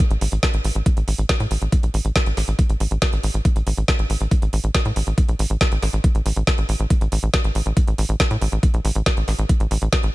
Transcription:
0.11 A1, closed hi-hat
0.21 A1, open hi-hat
0.32 A1, closed hi-hat
0.43 kick, snare, closed hi-hat
0.54 A1, closed hi-hat
0.64 A1, open hi-hat
0.75 A1, closed hi-hat
0.86 kick, closed hi-hat
0.97 A1, closed hi-hat
1.08 A1, open hi-hat
1.18 A1, closed hi-hat
1.29 kick, snare, closed hi-hat
1.40 A2, closed hi-hat
1.51 A1, open hi-hat
1.62 A1, closed hi-hat
1.72 kick, closed hi-hat
1.83 A#1, closed hi-hat
1.94 A1, open hi-hat
2.05 A1, closed hi-hat
2.16 kick, snare, closed hi-hat
2.26 A1, closed hi-hat
2.37 A1, snare, open hi-hat
2.48 A1, closed hi-hat
2.59 kick, closed hi-hat
2.70 A1, closed hi-hat
2.80 A1, open hi-hat
2.91 A1, closed hi-hat
3.02 kick, snare, closed hi-hat
3.13 A1, closed hi-hat
3.23 A1, open hi-hat
3.34 A1, closed hi-hat
3.45 kick, closed hi-hat
3.56 A1, closed hi-hat
3.67 A1, open hi-hat
3.77 A1, closed hi-hat
3.88 kick, snare, closed hi-hat
3.99 A1, closed hi-hat
4.10 A1, open hi-hat
4.21 A1, closed hi-hat
4.31 kick, closed hi-hat
4.42 A1, closed hi-hat
4.53 A1, open hi-hat
4.64 A1, closed hi-hat
4.75 kick, snare, closed hi-hat
4.85 A2, closed hi-hat
4.96 A1, open hi-hat
5.07 A1, closed hi-hat
5.18 kick, closed hi-hat
5.29 A#1, closed hi-hat
5.39 A1, open hi-hat
5.50 A1, closed hi-hat
5.61 kick, snare, closed hi-hat
5.72 A1, closed hi-hat
5.82 A1, snare, open hi-hat
5.93 A1, closed hi-hat
6.04 kick, closed hi-hat
6.15 A1, closed hi-hat
6.26 A1, open hi-hat
6.36 A1, closed hi-hat
6.47 kick, snare, closed hi-hat
6.58 A1, closed hi-hat
6.69 A1, open hi-hat
6.80 A1, closed hi-hat
6.90 kick, closed hi-hat
7.01 A1, closed hi-hat
7.12 A1, open hi-hat
7.23 A1, closed hi-hat
7.34 kick, snare, closed hi-hat
7.44 A1, closed hi-hat
7.55 A1, open hi-hat
7.66 A1, closed hi-hat
7.77 kick, closed hi-hat
7.87 A1, closed hi-hat
7.98 A1, open hi-hat
8.09 A1, closed hi-hat
8.20 kick, snare, closed hi-hat
8.31 A2, closed hi-hat
8.41 A1, open hi-hat
8.52 A1, closed hi-hat
8.63 kick, closed hi-hat
8.74 A#1, closed hi-hat
8.85 A1, open hi-hat
8.95 A1, closed hi-hat
9.06 kick, snare, closed hi-hat
9.17 A1, closed hi-hat
9.28 A1, snare, open hi-hat
9.39 A1, closed hi-hat
9.49 kick, closed hi-hat
9.60 A1, closed hi-hat
9.71 A1, open hi-hat
9.82 A1, closed hi-hat
9.93 kick, snare, closed hi-hat
10.03 A1, closed hi-hat

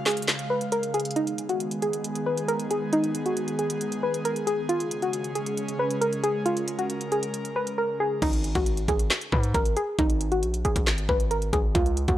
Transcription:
Already playing: C#3 G#3 F5
0.06 G#4, snare, clap, closed hi-hat, open hi-hat
0.11 closed hi-hat
0.17 closed hi-hat
0.22 closed hi-hat
0.28 snare, clap, closed hi-hat
0.39 closed hi-hat
0.50 B4
0.61 closed hi-hat
0.72 A#4, closed hi-hat
0.83 closed hi-hat
0.94 G#4, closed hi-hat
1.00 closed hi-hat
1.05 closed hi-hat
1.11 closed hi-hat
1.16 D#3 G#3 B3 D#4 G#4, closed hi-hat
1.27 closed hi-hat
1.38 closed hi-hat
1.49 F#4, closed hi-hat
1.60 closed hi-hat
1.71 closed hi-hat
1.82 G#4, closed hi-hat
1.93 closed hi-hat
2.04 closed hi-hat
2.15 closed hi-hat
2.26 B4
2.38 closed hi-hat
2.48 A#4, closed hi-hat
2.60 closed hi-hat
2.71 G#4, closed hi-hat
2.93 D#4, closed hi-hat
3.04 closed hi-hat
3.15 closed hi-hat
3.26 F#4, closed hi-hat
3.37 closed hi-hat
3.48 closed hi-hat
3.59 G#4, closed hi-hat
3.70 closed hi-hat
3.81 closed hi-hat
3.92 closed hi-hat
4.03 B4
4.14 closed hi-hat
4.25 A#4, closed hi-hat
4.36 closed hi-hat
4.47 G#4, closed hi-hat
4.69 C#3 G#3 C#4 F4, closed hi-hat
4.80 closed hi-hat
4.91 closed hi-hat
5.02 F#4, closed hi-hat
5.13 closed hi-hat
5.24 closed hi-hat
5.35 G#4, closed hi-hat
5.46 closed hi-hat
5.57 closed hi-hat
5.68 closed hi-hat
5.79 B4
5.90 closed hi-hat
6.01 A#4, closed hi-hat
6.13 closed hi-hat
6.23 G#4, closed hi-hat
6.46 F4 A#4, closed hi-hat
6.57 closed hi-hat
6.68 closed hi-hat
6.79 F#4, closed hi-hat
6.90 closed hi-hat
7.01 closed hi-hat
7.12 G#4, closed hi-hat
7.23 closed hi-hat
7.34 closed hi-hat
7.45 closed hi-hat
7.56 B4
7.67 closed hi-hat
7.78 A#4
8.00 G#4
8.22 G#1 D#4, kick, closed hi-hat, crash
8.33 closed hi-hat
8.44 closed hi-hat
8.55 G#1 F#4, kick, closed hi-hat
8.66 closed hi-hat
8.77 closed hi-hat
8.88 G#1 G#4, kick, closed hi-hat
8.99 closed hi-hat
9.10 snare, clap, closed hi-hat
9.21 closed hi-hat
9.32 G#2 B4, kick
9.43 closed hi-hat
9.54 G#1 A#4, kick, closed hi-hat
9.65 closed hi-hat
9.77 G#4, closed hi-hat
9.99 G#1 D#4, kick, closed hi-hat
10.10 closed hi-hat
10.21 closed hi-hat
10.32 F#4, closed hi-hat
10.43 A#1, closed hi-hat
10.54 closed hi-hat
10.65 G#1 G#4, closed hi-hat
10.76 G#1, kick, closed hi-hat
10.87 snare, clap, closed hi-hat
10.98 closed hi-hat
11.09 G#1 B4, kick
11.20 closed hi-hat
11.31 A#4, closed hi-hat
11.42 closed hi-hat
11.53 G#1 G#4, kick, closed hi-hat
11.75 C#2 F4, kick, closed hi-hat
11.86 closed hi-hat
11.97 closed hi-hat
12.08 C#2 F#4, kick, closed hi-hat

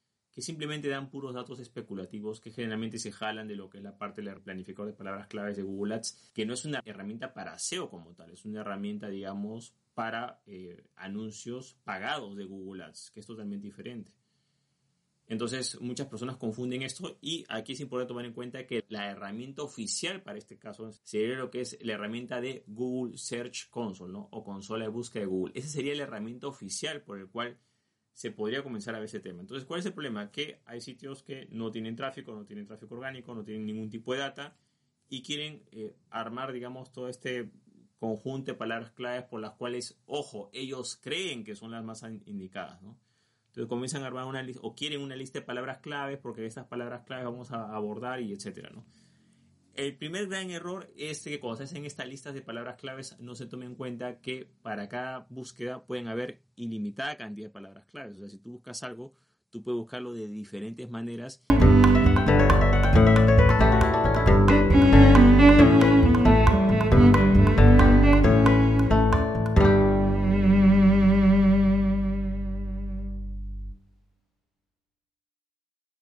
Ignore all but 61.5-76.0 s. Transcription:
Already playing: A1 A2 A3 B4 D5
61.50 calabash click
61.60 G1 G2 B3, calabash thump
61.84 calabash click
61.95 E5
62.04 G1 F#5, calabash thump
62.16 G5, calabash click
62.26 G1 D3 B4
62.39 C#5
62.50 D5, calabash thump, calabash click
62.61 E5
62.73 F#5
62.83 G5, calabash click
62.93 A1 A2 F#5, calabash thump
63.05 E5, calabash click
63.16 D5, calabash click
63.27 C#5, calabash click
63.38 B4, calabash thump
63.49 A4, calabash click
63.59 A1 A3 G4
63.71 F#4, calabash click
63.81 E4, calabash thump, calabash click
63.94 D4
64.04 A1 C#4, calabash click
64.15 E4, calabash click
64.26 G1 G2, calabash thump
64.48 D4 B4, calabash click
64.70 G1 C#4, calabash thump
64.82 calabash click
64.92 G1 D3
65.15 B3 G4, calabash click
65.39 D4
65.49 calabash click
65.59 A1 A2 C#4 C#5, calabash thump
65.71 calabash click
65.81 B4, calabash click
65.92 calabash click
66.03 B3, calabash thump
66.15 calabash click
66.25 A1 A3
66.36 calabash click
66.47 G3, calabash thump, calabash click
66.69 A1 A3, calabash click
66.81 calabash click
66.92 G1 G2 B3, calabash thump
67.03 calabash click
67.14 G3 B4, calabash click
67.35 G1, calabash thump
67.39 A3
67.47 calabash click
67.57 G1 D3 B3, calabash click
67.68 calabash click
67.79 G4, calabash thump, calabash click
68.02 D4, calabash click
68.13 calabash click
68.24 A1 A2 C#4 C#5, calabash thump
68.46 B4, calabash click
68.79 calabash click
68.90 A1 A3, calabash click
69.13 D5, calabash thump, calabash click
69.35 A1
69.46 calabash click
69.56 G1 G2 G3, calabash thump
69.60 G3
69.65 G4

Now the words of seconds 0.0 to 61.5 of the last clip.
que simplemente dan puros datos especulativos que generalmente se jalan de lo que es la parte del planificador de palabras claves de Google Ads, que no es una herramienta para SEO como tal, es una herramienta, digamos, para eh, anuncios pagados de Google Ads, que es totalmente diferente. Entonces, muchas personas confunden esto y aquí es importante tomar en cuenta que la herramienta oficial para este caso sería lo que es la herramienta de Google Search Console, ¿no? O consola de búsqueda de Google. Esa sería la herramienta oficial por el cual se podría comenzar a ver ese tema. Entonces, ¿cuál es el problema? Que hay sitios que no tienen tráfico, no tienen tráfico orgánico, no tienen ningún tipo de data y quieren eh, armar, digamos, todo este conjunto de palabras claves por las cuales, ojo, ellos creen que son las más indicadas, ¿no? Entonces comienzan a armar una lista o quieren una lista de palabras claves porque estas palabras claves vamos a abordar y etcétera, ¿no? El primer gran error es que cuando se hacen estas listas de palabras claves no se tome en cuenta que para cada búsqueda pueden haber ilimitada cantidad de palabras claves. O sea, si tú buscas algo, tú puedes buscarlo de diferentes maneras.